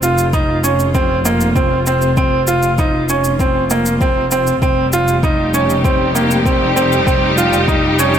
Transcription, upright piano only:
0.03 F4
0.33 D#4
0.64 C#4
0.94 C4
1.25 A#3
1.55 C4
1.87 C4
2.17 C4
2.48 F4
2.79 D#4
3.09 C#4
3.40 C4
3.71 A#3
4.01 C4
4.32 C4
4.62 C4
4.93 F4
5.24 D#4
5.54 C#4
5.85 C4
6.15 A#3
6.46 C4
6.76 C4
7.07 C4
7.37 F4
7.68 D#4
7.99 C#4

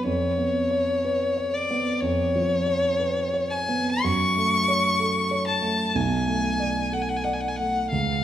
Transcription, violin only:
0.07 C#5
1.54 D5
2.00 C#5
3.51 G#5
4.03 C#6
5.47 A5
5.96 G#5
6.93 F#5
7.02 G#5
7.09 F#5
7.17 G#5
7.25 F#5
7.33 G#5
7.41 F#5
7.48 G#5
7.56 F#5
7.91 F5

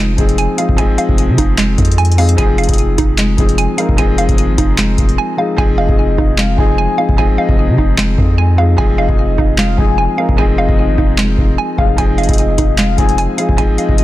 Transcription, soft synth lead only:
5.78 D#5
6.38 F5
6.58 G#5
7.38 D#5
8.98 D#5
9.58 F5
9.78 G#5
10.58 D#5
11.78 F5
12.18 D#5
12.78 F5
12.98 G#5
13.78 D#5

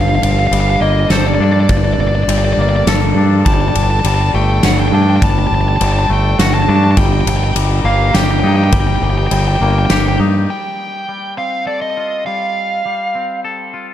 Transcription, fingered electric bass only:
Already playing: G1
0.23 G1
0.51 G1
0.81 G1
1.10 G1
1.40 G2
1.69 G1
1.99 G1
2.28 G1
2.57 G1
2.87 G1
3.15 G2
3.46 G1
3.75 G1
4.04 G1
4.34 G1
4.64 G1
4.92 G2
5.22 G1
5.51 G1
5.81 G1
6.09 G1
6.39 G1
6.68 G2
6.97 G1
7.27 G1
7.56 G1
7.84 G1
8.14 G1
8.43 G2
8.73 G1
9.01 G1
9.31 G1
9.61 G1
9.90 G1
10.20 G2

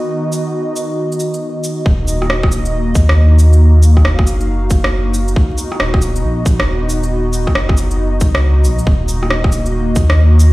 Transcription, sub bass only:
1.86 D#1
2.95 D#2
4.05 F#1
5.80 D#1
6.24 A#1
6.60 D#1
7.56 F#1
8.21 C#2
8.65 A#1
8.87 D#1
9.96 D#2

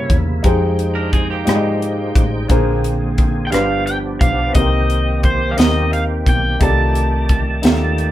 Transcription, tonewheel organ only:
Already playing: C3 C#3 A#3 E4
0.43 F3 G#3 D#4 G5
2.49 D3 A#3 C4 G#4
3.53 F3 B3 D4 G4
4.55 D#3 A#3 C4 G4
6.61 A3 D5

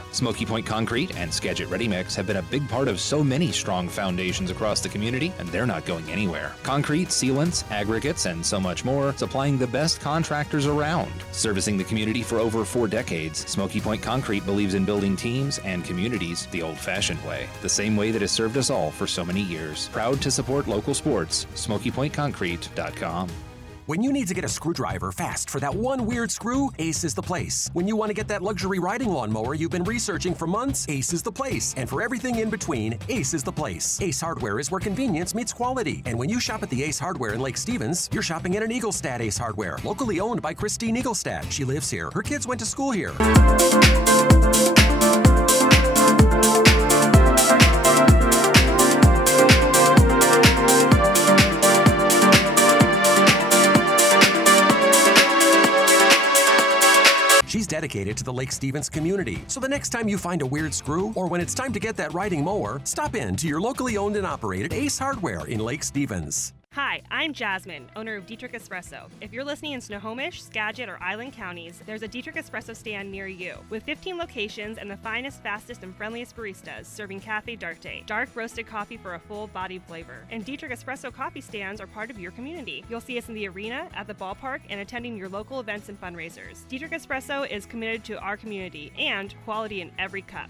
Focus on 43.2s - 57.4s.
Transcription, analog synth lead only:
43.36 C5
44.07 C5
45.48 C5
46.19 A4
47.14 E5
47.85 E5
49.26 C5
49.97 A#4
50.92 D5
51.63 D5
51.86 D5
52.57 D5
52.81 D5
53.51 D5
53.75 D5
54.46 D5
54.70 C#5
55.17 C#5
55.64 C#5
56.11 C#5
56.59 C#5
56.82 C#5
57.06 C#5
57.29 C#5

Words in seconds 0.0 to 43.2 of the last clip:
Smoky Point Concrete and Skagit Ready Mix have been a big part of so many strong foundations across the community, and they're not going anywhere. Concrete, sealants, aggregates, and so much more, supplying the best contractors around. Servicing the community for over four decades, Smoky Point Concrete believes in building teams and communities the old fashioned way, the same way that has served us all for so many years. Proud to support local sports, SmokyPointConcrete.com. When you need to get a screwdriver fast for that one weird screw, Ace is the place. When you want to get that luxury riding lawnmower you've been researching for months, Ace is the place. And for everything in between, Ace is the place. Ace Hardware is where convenience meets quality. And when you shop at the Ace Hardware in Lake Stevens, you're shopping at an Eaglestad Ace Hardware, locally owned by Christine Eaglestad. She lives here. Her kids went to school here.